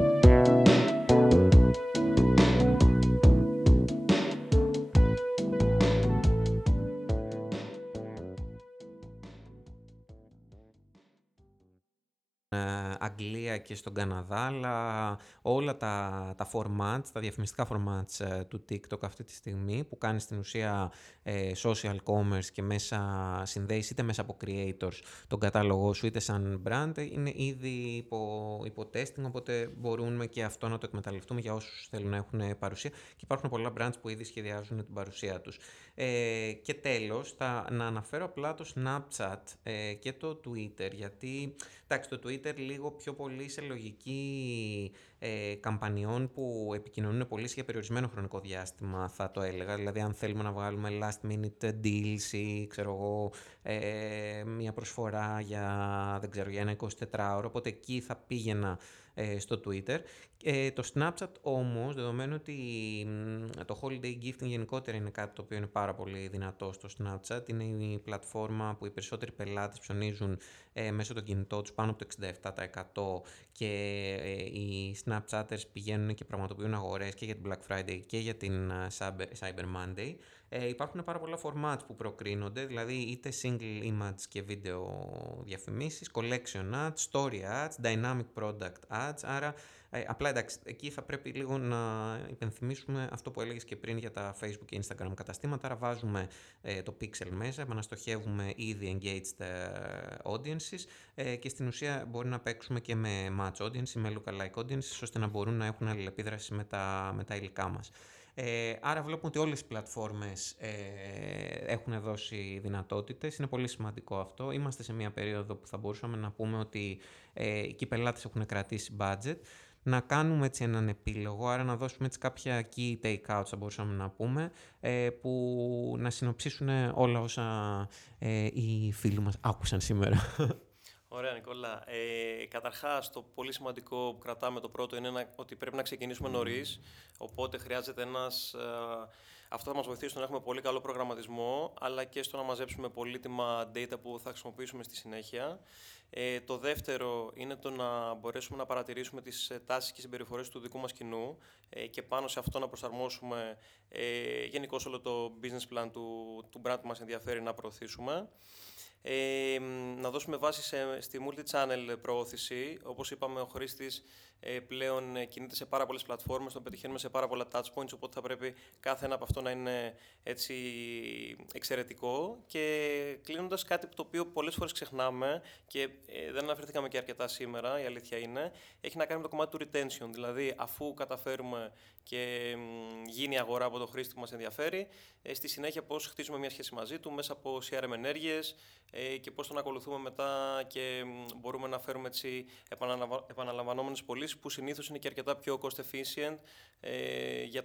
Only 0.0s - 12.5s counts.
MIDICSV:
0, 0, Header, 1, 5, 480
1, 0, Start_track
1, 0, Tempo, 857143
1, 852, Time_signature, 4, 2, 24, 8
1, 7012, End_track
2, 0, Start_track
2, 0, Title_t, "Soft synth lead"
2, 0, Program_c, 0, 80
2, 0, Note_on_c, 0, 74, 109
2, 140, Note_on_c, 0, 76, 121
2, 148, Note_off_c, 0, 74, 0
2, 616, Note_off_c, 0, 76, 0
2, 620, Note_on_c, 0, 71, 105
2, 2514, Note_off_c, 0, 71, 0
2, 2773, Note_on_c, 0, 71, 118
2, 2996, Note_off_c, 0, 71, 0
2, 3092, Note_on_c, 0, 71, 113
2, 3390, Note_off_c, 0, 71, 0
2, 3410, Note_on_c, 0, 69, 102
2, 3729, Note_on_c, 0, 71, 113
2, 3737, Note_off_c, 0, 69, 0
2, 6130, Note_off_c, 0, 71, 0
2, 7012, End_track
3, 0, Start_track
3, 0, Title_t, "FM electric piano"
3, 0, Program_c, 1, 5
3, 0, Note_on_c, 1, 49, 76
3, 0, Note_on_c, 1, 50, 85
3, 0, Note_on_c, 1, 57, 75
3, 0, Note_on_c, 1, 59, 77
3, 0, Note_on_c, 1, 64, 93
3, 225, Note_off_c, 1, 50, 0
3, 226, Note_off_c, 1, 57, 0
3, 228, Note_off_c, 1, 49, 0
3, 228, Note_off_c, 1, 59, 0
3, 229, Note_off_c, 1, 64, 0
3, 253, Note_on_c, 1, 50, 74
3, 256, Note_on_c, 1, 57, 69
3, 257, Note_on_c, 1, 59, 70
3, 260, Note_on_c, 1, 61, 70
3, 263, Note_on_c, 1, 64, 86
3, 583, Note_off_c, 1, 50, 0
3, 584, Note_off_c, 1, 57, 0
3, 585, Note_off_c, 1, 59, 0
3, 586, Note_off_c, 1, 61, 0
3, 588, Note_off_c, 1, 64, 0
3, 607, Note_on_c, 1, 50, 90
3, 609, Note_on_c, 1, 57, 83
3, 611, Note_on_c, 1, 59, 87
3, 612, Note_on_c, 1, 61, 84
3, 615, Note_on_c, 1, 69, 102
3, 756, Note_off_c, 1, 50, 0
3, 757, Note_off_c, 1, 57, 0
3, 758, Note_off_c, 1, 59, 0
3, 758, Note_off_c, 1, 61, 0
3, 760, Note_off_c, 1, 69, 0
3, 1087, Note_on_c, 1, 50, 85
3, 1090, Note_on_c, 1, 57, 82
3, 1092, Note_on_c, 1, 59, 80
3, 1093, Note_on_c, 1, 61, 81
3, 1096, Note_on_c, 1, 64, 100
3, 1236, Note_off_c, 1, 50, 0
3, 1237, Note_off_c, 1, 57, 0
3, 1238, Note_off_c, 1, 59, 0
3, 1239, Note_off_c, 1, 61, 0
3, 1240, Note_off_c, 1, 64, 0
3, 1450, Note_on_c, 1, 50, 100
3, 1452, Note_on_c, 1, 57, 86
3, 1454, Note_on_c, 1, 59, 92
3, 1457, Note_on_c, 1, 61, 91
3, 1458, Note_on_c, 1, 66, 109
3, 1539, Note_off_c, 1, 50, 0
3, 1541, Note_off_c, 1, 57, 0
3, 1541, Note_off_c, 1, 59, 0
3, 1543, Note_off_c, 1, 61, 0
3, 1543, Note_off_c, 1, 66, 0
3, 1808, Note_on_c, 1, 50, 80
3, 1810, Note_on_c, 1, 57, 79
3, 1811, Note_on_c, 1, 59, 74
3, 1814, Note_on_c, 1, 61, 77
3, 1816, Note_on_c, 1, 64, 92
3, 2144, Note_off_c, 1, 50, 0
3, 2145, Note_off_c, 1, 57, 0
3, 2146, Note_off_c, 1, 59, 0
3, 2147, Note_off_c, 1, 61, 0
3, 2148, Note_off_c, 1, 64, 0
3, 2172, Note_on_c, 1, 50, 73
3, 2174, Note_on_c, 1, 57, 70
3, 2176, Note_on_c, 1, 59, 68
3, 2178, Note_on_c, 1, 61, 67
3, 2181, Note_on_c, 1, 64, 80
3, 2502, Note_off_c, 1, 50, 0
3, 2503, Note_off_c, 1, 57, 0
3, 2505, Note_off_c, 1, 59, 0
3, 2505, Note_off_c, 1, 61, 0
3, 2507, Note_off_c, 1, 64, 0
3, 2527, Note_on_c, 1, 50, 94
3, 2529, Note_on_c, 1, 57, 83
3, 2531, Note_on_c, 1, 59, 88
3, 2532, Note_on_c, 1, 61, 85
3, 2536, Note_on_c, 1, 69, 104
3, 2676, Note_off_c, 1, 50, 0
3, 2677, Note_off_c, 1, 57, 0
3, 2678, Note_off_c, 1, 59, 0
3, 2678, Note_off_c, 1, 61, 0
3, 2680, Note_off_c, 1, 69, 0
3, 3009, Note_on_c, 1, 50, 89
3, 3011, Note_on_c, 1, 55, 79
3, 3013, Note_on_c, 1, 57, 80
3, 3015, Note_on_c, 1, 59, 80
3, 3017, Note_on_c, 1, 64, 99
3, 3157, Note_off_c, 1, 50, 0
3, 3158, Note_off_c, 1, 55, 0
3, 3159, Note_off_c, 1, 57, 0
3, 3160, Note_off_c, 1, 59, 0
3, 3161, Note_off_c, 1, 64, 0
3, 3371, Note_on_c, 1, 50, 101
3, 3373, Note_on_c, 1, 55, 92
3, 3375, Note_on_c, 1, 57, 88
3, 3378, Note_on_c, 1, 59, 93
3, 3380, Note_on_c, 1, 66, 110
3, 3460, Note_off_c, 1, 50, 0
3, 3461, Note_off_c, 1, 55, 0
3, 3462, Note_off_c, 1, 57, 0
3, 3463, Note_off_c, 1, 59, 0
3, 3464, Note_off_c, 1, 66, 0
3, 3728, Note_on_c, 1, 50, 86
3, 3730, Note_on_c, 1, 55, 79
3, 3733, Note_on_c, 1, 57, 78
3, 3734, Note_on_c, 1, 59, 75
3, 3736, Note_on_c, 1, 62, 92
3, 4064, Note_off_c, 1, 50, 0
3, 4065, Note_off_c, 1, 55, 0
3, 4067, Note_off_c, 1, 57, 0
3, 4068, Note_off_c, 1, 59, 0
3, 4068, Note_off_c, 1, 62, 0
3, 4092, Note_on_c, 1, 50, 77
3, 4094, Note_on_c, 1, 55, 67
3, 4098, Note_on_c, 1, 57, 66
3, 4098, Note_on_c, 1, 59, 66
3, 4101, Note_on_c, 1, 64, 84
3, 4422, Note_off_c, 1, 50, 0
3, 4423, Note_off_c, 1, 55, 0
3, 4425, Note_off_c, 1, 57, 0
3, 4425, Note_off_c, 1, 59, 0
3, 4427, Note_off_c, 1, 64, 0
3, 4448, Note_on_c, 1, 50, 93
3, 4450, Note_on_c, 1, 55, 87
3, 4452, Note_on_c, 1, 57, 90
3, 4454, Note_on_c, 1, 59, 85
3, 4456, Note_on_c, 1, 67, 105
3, 4596, Note_off_c, 1, 50, 0
3, 4597, Note_off_c, 1, 55, 0
3, 4598, Note_off_c, 1, 57, 0
3, 4600, Note_off_c, 1, 59, 0
3, 4600, Note_off_c, 1, 67, 0
3, 4926, Note_on_c, 1, 50, 88
3, 4929, Note_on_c, 1, 55, 83
3, 4931, Note_on_c, 1, 57, 80
3, 4933, Note_on_c, 1, 59, 79
3, 4934, Note_on_c, 1, 64, 97
3, 5075, Note_off_c, 1, 50, 0
3, 5077, Note_off_c, 1, 55, 0
3, 5078, Note_off_c, 1, 57, 0
3, 5079, Note_off_c, 1, 59, 0
3, 5079, Note_off_c, 1, 64, 0
3, 5291, Note_on_c, 1, 50, 102
3, 5292, Note_on_c, 1, 55, 91
3, 5294, Note_on_c, 1, 57, 91
3, 5297, Note_on_c, 1, 59, 89
3, 5299, Note_on_c, 1, 66, 109
3, 5380, Note_off_c, 1, 50, 0
3, 5381, Note_off_c, 1, 55, 0
3, 5382, Note_off_c, 1, 57, 0
3, 5383, Note_off_c, 1, 59, 0
3, 5384, Note_off_c, 1, 66, 0
3, 5646, Note_on_c, 1, 50, 85
3, 5649, Note_on_c, 1, 55, 75
3, 5650, Note_on_c, 1, 57, 77
3, 5653, Note_on_c, 1, 59, 77
3, 5654, Note_on_c, 1, 62, 92
3, 5984, Note_off_c, 1, 50, 0
3, 5985, Note_off_c, 1, 55, 0
3, 5985, Note_off_c, 1, 57, 0
3, 5987, Note_off_c, 1, 59, 0
3, 5988, Note_off_c, 1, 62, 0
3, 6011, Note_on_c, 1, 50, 77
3, 6013, Note_on_c, 1, 55, 70
3, 6015, Note_on_c, 1, 57, 69
3, 6018, Note_on_c, 1, 59, 70
3, 6019, Note_on_c, 1, 64, 82
3, 6342, Note_off_c, 1, 50, 0
3, 6343, Note_off_c, 1, 55, 0
3, 6344, Note_off_c, 1, 57, 0
3, 6345, Note_off_c, 1, 59, 0
3, 6346, Note_off_c, 1, 64, 0
3, 6368, Note_on_c, 1, 50, 92
3, 6370, Note_on_c, 1, 55, 86
3, 6373, Note_on_c, 1, 57, 86
3, 6374, Note_on_c, 1, 59, 85
3, 6376, Note_on_c, 1, 67, 107
3, 6516, Note_off_c, 1, 50, 0
3, 6517, Note_off_c, 1, 55, 0
3, 6519, Note_off_c, 1, 57, 0
3, 6519, Note_off_c, 1, 59, 0
3, 6520, Note_off_c, 1, 67, 0
3, 7012, End_track
4, 0, Start_track
4, 0, Title_t, "Fretless electric bass"
4, 0, Program_c, 2, 35
4, 132, Note_on_c, 2, 47, 101
4, 452, Note_off_c, 2, 47, 0
4, 612, Note_on_c, 2, 47, 93
4, 737, Note_on_c, 2, 42, 82
4, 745, Note_off_c, 2, 47, 0
4, 826, Note_off_c, 2, 42, 0
4, 852, Note_on_c, 2, 35, 102
4, 948, Note_off_c, 2, 35, 0
4, 1217, Note_on_c, 2, 35, 99
4, 1531, Note_off_c, 2, 35, 0
4, 1572, Note_on_c, 2, 35, 92
4, 1760, Note_off_c, 2, 35, 0
4, 1812, Note_on_c, 2, 35, 102
4, 1908, Note_off_c, 2, 35, 0
4, 2052, Note_on_c, 2, 35, 87
4, 2148, Note_off_c, 2, 35, 0
4, 2771, Note_on_c, 2, 33, 105
4, 2868, Note_off_c, 2, 33, 0
4, 3137, Note_on_c, 2, 33, 104
4, 3451, Note_off_c, 2, 33, 0
4, 3491, Note_on_c, 2, 33, 98
4, 3680, Note_off_c, 2, 33, 0
4, 3731, Note_on_c, 2, 33, 102
4, 3828, Note_off_c, 2, 33, 0
4, 3972, Note_on_c, 2, 45, 102
4, 4292, Note_off_c, 2, 45, 0
4, 4451, Note_on_c, 2, 45, 94
4, 4575, Note_on_c, 2, 42, 82
4, 4583, Note_off_c, 2, 45, 0
4, 4666, Note_off_c, 2, 42, 0
4, 4691, Note_on_c, 2, 33, 99
4, 4788, Note_off_c, 2, 33, 0
4, 5054, Note_on_c, 2, 33, 99
4, 5370, Note_off_c, 2, 33, 0
4, 5411, Note_on_c, 2, 33, 97
4, 5600, Note_off_c, 2, 33, 0
4, 5651, Note_on_c, 2, 45, 85
4, 5748, Note_off_c, 2, 45, 0
4, 5776, Note_on_c, 2, 33, 75
4, 5891, Note_on_c, 2, 45, 97
4, 5900, Note_off_c, 2, 33, 0
4, 5988, Note_off_c, 2, 45, 0
4, 6017, Note_on_c, 2, 31, 86
4, 6106, Note_off_c, 2, 31, 0
4, 6371, Note_on_c, 2, 31, 89
4, 6468, Note_off_c, 2, 31, 0
4, 6498, Note_on_c, 2, 42, 102
4, 6587, Note_off_c, 2, 42, 0
4, 7012, End_track
5, 0, Start_track
5, 0, Title_t, "Drums"
5, 130, Note_on_c, 9, 42, 76
5, 132, Note_on_c, 9, 36, 105
5, 186, Note_off_c, 9, 42, 0
5, 188, Note_off_c, 9, 36, 0
5, 255, Note_on_c, 9, 42, 50
5, 311, Note_off_c, 9, 42, 0
5, 371, Note_on_c, 9, 38, 120
5, 371, Note_on_c, 9, 42, 82
5, 427, Note_off_c, 9, 38, 0
5, 427, Note_off_c, 9, 42, 0
5, 495, Note_on_c, 9, 42, 35
5, 551, Note_off_c, 9, 42, 0
5, 611, Note_on_c, 9, 42, 79
5, 667, Note_off_c, 9, 42, 0
5, 735, Note_on_c, 9, 42, 54
5, 791, Note_off_c, 9, 42, 0
5, 852, Note_on_c, 9, 36, 117
5, 852, Note_on_c, 9, 42, 80
5, 908, Note_off_c, 9, 36, 0
5, 908, Note_off_c, 9, 42, 0
5, 976, Note_on_c, 9, 42, 35
5, 1032, Note_off_c, 9, 42, 0
5, 1092, Note_on_c, 9, 42, 78
5, 1148, Note_off_c, 9, 42, 0
5, 1216, Note_on_c, 9, 42, 50
5, 1272, Note_off_c, 9, 42, 0
5, 1331, Note_on_c, 9, 38, 114
5, 1331, Note_on_c, 9, 42, 76
5, 1387, Note_off_c, 9, 38, 0
5, 1387, Note_off_c, 9, 42, 0
5, 1456, Note_on_c, 9, 42, 35
5, 1512, Note_off_c, 9, 42, 0
5, 1571, Note_on_c, 9, 42, 75
5, 1572, Note_on_c, 9, 36, 61
5, 1627, Note_off_c, 9, 42, 0
5, 1628, Note_off_c, 9, 36, 0
5, 1695, Note_on_c, 9, 42, 56
5, 1751, Note_off_c, 9, 42, 0
5, 1812, Note_on_c, 9, 36, 113
5, 1812, Note_on_c, 9, 42, 79
5, 1868, Note_off_c, 9, 36, 0
5, 1868, Note_off_c, 9, 42, 0
5, 2051, Note_on_c, 9, 36, 103
5, 2053, Note_on_c, 9, 42, 77
5, 2107, Note_off_c, 9, 36, 0
5, 2109, Note_off_c, 9, 42, 0
5, 2176, Note_on_c, 9, 42, 51
5, 2232, Note_off_c, 9, 42, 0
5, 2292, Note_on_c, 9, 38, 121
5, 2292, Note_on_c, 9, 42, 75
5, 2348, Note_off_c, 9, 38, 0
5, 2348, Note_off_c, 9, 42, 0
5, 2416, Note_on_c, 9, 42, 36
5, 2472, Note_off_c, 9, 42, 0
5, 2532, Note_on_c, 9, 36, 61
5, 2532, Note_on_c, 9, 42, 81
5, 2588, Note_off_c, 9, 36, 0
5, 2588, Note_off_c, 9, 42, 0
5, 2656, Note_on_c, 9, 42, 51
5, 2712, Note_off_c, 9, 42, 0
5, 2772, Note_on_c, 9, 36, 115
5, 2772, Note_on_c, 9, 42, 78
5, 2828, Note_off_c, 9, 36, 0
5, 2828, Note_off_c, 9, 42, 0
5, 2897, Note_on_c, 9, 42, 36
5, 2953, Note_off_c, 9, 42, 0
5, 3012, Note_on_c, 9, 42, 77
5, 3068, Note_off_c, 9, 42, 0
5, 3137, Note_on_c, 9, 42, 51
5, 3193, Note_off_c, 9, 42, 0
5, 3251, Note_on_c, 9, 38, 113
5, 3251, Note_on_c, 9, 42, 80
5, 3307, Note_off_c, 9, 38, 0
5, 3307, Note_off_c, 9, 42, 0
5, 3376, Note_on_c, 9, 42, 36
5, 3432, Note_off_c, 9, 42, 0
5, 3492, Note_on_c, 9, 36, 60
5, 3492, Note_on_c, 9, 42, 79
5, 3548, Note_off_c, 9, 36, 0
5, 3548, Note_off_c, 9, 42, 0
5, 3616, Note_on_c, 9, 42, 56
5, 3672, Note_off_c, 9, 42, 0
5, 3732, Note_on_c, 9, 36, 116
5, 3733, Note_on_c, 9, 42, 83
5, 3788, Note_off_c, 9, 36, 0
5, 3789, Note_off_c, 9, 42, 0
5, 3972, Note_on_c, 9, 36, 100
5, 3974, Note_on_c, 9, 42, 76
5, 4028, Note_off_c, 9, 36, 0
5, 4030, Note_off_c, 9, 42, 0
5, 4097, Note_on_c, 9, 42, 54
5, 4153, Note_off_c, 9, 42, 0
5, 4211, Note_on_c, 9, 38, 117
5, 4211, Note_on_c, 9, 42, 78
5, 4267, Note_off_c, 9, 38, 0
5, 4267, Note_off_c, 9, 42, 0
5, 4336, Note_on_c, 9, 42, 38
5, 4392, Note_off_c, 9, 42, 0
5, 4452, Note_on_c, 9, 42, 83
5, 4508, Note_off_c, 9, 42, 0
5, 4576, Note_on_c, 9, 42, 55
5, 4632, Note_off_c, 9, 42, 0
5, 4691, Note_on_c, 9, 42, 80
5, 4692, Note_on_c, 9, 36, 114
5, 4747, Note_off_c, 9, 42, 0
5, 4748, Note_off_c, 9, 36, 0
5, 4815, Note_on_c, 9, 42, 38
5, 4871, Note_off_c, 9, 42, 0
5, 4931, Note_on_c, 9, 42, 83
5, 4987, Note_off_c, 9, 42, 0
5, 5055, Note_on_c, 9, 42, 52
5, 5111, Note_off_c, 9, 42, 0
5, 5171, Note_on_c, 9, 38, 119
5, 5171, Note_on_c, 9, 42, 84
5, 5227, Note_off_c, 9, 38, 0
5, 5227, Note_off_c, 9, 42, 0
5, 5295, Note_on_c, 9, 42, 37
5, 5351, Note_off_c, 9, 42, 0
5, 5412, Note_on_c, 9, 36, 62
5, 5413, Note_on_c, 9, 42, 79
5, 5468, Note_off_c, 9, 36, 0
5, 5469, Note_off_c, 9, 42, 0
5, 5534, Note_on_c, 9, 42, 59
5, 5590, Note_off_c, 9, 42, 0
5, 5651, Note_on_c, 9, 36, 116
5, 5651, Note_on_c, 9, 42, 84
5, 5707, Note_off_c, 9, 36, 0
5, 5707, Note_off_c, 9, 42, 0
5, 5775, Note_on_c, 9, 42, 39
5, 5831, Note_off_c, 9, 42, 0
5, 5891, Note_on_c, 9, 36, 107
5, 5891, Note_on_c, 9, 38, 35
5, 5891, Note_on_c, 9, 42, 81
5, 5947, Note_off_c, 9, 36, 0
5, 5947, Note_off_c, 9, 38, 0
5, 5947, Note_off_c, 9, 42, 0
5, 6014, Note_on_c, 9, 42, 56
5, 6070, Note_off_c, 9, 42, 0
5, 6131, Note_on_c, 9, 38, 116
5, 6131, Note_on_c, 9, 42, 84
5, 6187, Note_off_c, 9, 38, 0
5, 6187, Note_off_c, 9, 42, 0
5, 6256, Note_on_c, 9, 42, 37
5, 6312, Note_off_c, 9, 42, 0
5, 6371, Note_on_c, 9, 36, 58
5, 6372, Note_on_c, 9, 42, 86
5, 6427, Note_off_c, 9, 36, 0
5, 6428, Note_off_c, 9, 42, 0
5, 6496, Note_on_c, 9, 42, 55
5, 6552, Note_off_c, 9, 42, 0
5, 7012, End_track
0, 0, End_of_file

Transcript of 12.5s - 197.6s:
ε, Αγγλία και στον Καναδά, αλλά όλα τα, τα formats, τα διαφημιστικά formats ε, του TikTok αυτή τη στιγμή που κάνει στην ουσία ε, social commerce και μέσα συνδέεις είτε μέσα από creators τον κατάλογο σου είτε σαν brand, είναι ήδη υπό, υπό testing, οπότε οπότε μπορούμε και αυτό να το εκμεταλλευτούμε για όσους θέλουν να έχουν παρουσία και υπάρχουν πολλά brands που ήδη σχεδιάζουν την παρουσία τους. Ε, και τέλος, θα, να αναφέρω απλά το Snapchat ε, και το Twitter, γιατί εντάξει, το Twitter λίγο πιο πολύ σε λογική ε, καμπανιών που επικοινωνούν πολύ για περιορισμένο χρονικό διάστημα, θα το έλεγα. Δηλαδή, αν θέλουμε να βγάλουμε last minute deals ή ξέρω εγώ, ε, μια προσφορά για, δεν ξέρω, για ένα 24ωρο, οπότε εκεί θα πήγαινα ε, στο Twitter. Ε, το Snapchat όμως, δεδομένου ότι το holiday gifting γενικότερα είναι κάτι το οποίο είναι πάρα πολύ δυνατό στο Snapchat, είναι η πλατφόρμα που οι περισσότεροι πελάτες ψωνίζουν ε, μέσω των κινητών τους πάνω από το 67% και ε, οι Snapchatters πηγαίνουν και πραγματοποιούν αγορές και για την Black Friday και για την ε, Cyber Monday. Ε, υπάρχουν πάρα πολλά formats που προκρίνονται, δηλαδή είτε single image και βίντεο διαφημίσεις, collection ads, story ads, dynamic product ads, άρα ε, απλά εντάξει, εκεί θα πρέπει λίγο να υπενθυμίσουμε αυτό που έλεγες και πριν για τα Facebook και Instagram καταστήματα, άρα βάζουμε ε, το pixel μέσα, επαναστοχεύουμε ήδη engaged ε, audiences ε, και στην ουσία μπορεί να παίξουμε και με match audience, με lookalike audiences, ώστε να μπορούν να έχουν αλληλεπίδραση με τα, με τα υλικά μας. Ε, άρα βλέπουμε ότι όλες οι πλατφόρμες ε, έχουν δώσει δυνατότητες. Είναι πολύ σημαντικό αυτό. Είμαστε σε μια περίοδο που θα μπορούσαμε να πούμε ότι ε, οι πελάτες έχουν κρατήσει budget. Να κάνουμε έτσι έναν επίλογο, άρα να δώσουμε έτσι κάποια key take-outs θα μπορούσαμε να πούμε, ε, που να συνοψίσουν όλα όσα ε, οι φίλοι μας άκουσαν σήμερα. Ωραία, Νικόλα. Ε, Καταρχάς, το πολύ σημαντικό που κρατάμε το πρώτο είναι ότι πρέπει να ξεκινήσουμε νωρίς. Οπότε χρειάζεται ένας. Ε, αυτό θα μας βοηθήσει στο να έχουμε πολύ καλό προγραμματισμό, αλλά και στο να μαζέψουμε πολύτιμα data που θα χρησιμοποιήσουμε στη συνέχεια. Ε, το δεύτερο είναι το να μπορέσουμε να παρατηρήσουμε τις ε, τάσεις και συμπεριφορές του δικού μας κοινού ε, και πάνω σε αυτό να προσαρμόσουμε ε, γενικώς όλο το business plan του, του brand που μας ενδιαφέρει να προωθήσουμε ε, να δώσουμε βάση σε, στη multi-channel προώθηση. Όπως είπαμε, ο χρήστης ε, πλέον ε, κινείται σε πάρα πολλές πλατφόρμες, τον πετυχαίνουμε σε πάρα πολλά touch points, οπότε θα πρέπει κάθε ένα από αυτό να είναι έτσι εξαιρετικό. Και κλείνοντας κάτι το οποίο πολλές φορές ξεχνάμε και ε, δεν αναφερθήκαμε και αρκετά σήμερα, η αλήθεια είναι, έχει να κάνει με το κομμάτι του retention. Δηλαδή, αφού καταφέρουμε και γίνει η αγορά από το χρήστη που μας ενδιαφέρει, ε, στη συνέχεια πώς χτίζουμε μια σχέση μαζί του μέσα από CRM ενέργειες ε, και πώς τον ακολουθούμε μετά και μπορούμε να φέρουμε έτσι επαναλαμβανόμενες πωλήσεις που συνήθως είναι και αρκετά πιο cost efficient ε, για